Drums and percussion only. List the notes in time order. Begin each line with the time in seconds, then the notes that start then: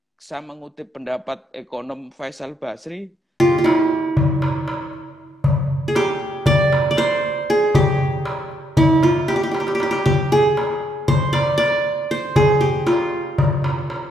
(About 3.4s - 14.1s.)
3.66 darbuka tek
4.17 darbuka dum
4.42 darbuka tek
4.68 darbuka tek
4.93 darbuka ka
5.44 darbuka dum
5.95 darbuka tek
6.46 darbuka dum
6.73 darbuka tek
6.97 darbuka tek
7.24 darbuka ka
7.75 darbuka dum
8.13 darbuka ka
8.25 darbuka tek
8.51 darbuka ka
8.77 darbuka dum
9.03 darbuka tek
9.29 darbuka tek
9.55 darbuka tek
9.67 darbuka ka
9.80 darbuka tek
9.92 darbuka ka
10.06 darbuka dum
10.57 darbuka tek
11.08 darbuka dum
11.34 darbuka tek
11.59 darbuka tek
11.85 darbuka ka
12.36 darbuka dum
12.87 darbuka tek
13.38 darbuka dum
13.64 darbuka tek
13.90 darbuka tek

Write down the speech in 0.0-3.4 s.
saya mengutip pendapat ekonom Faisal Basri,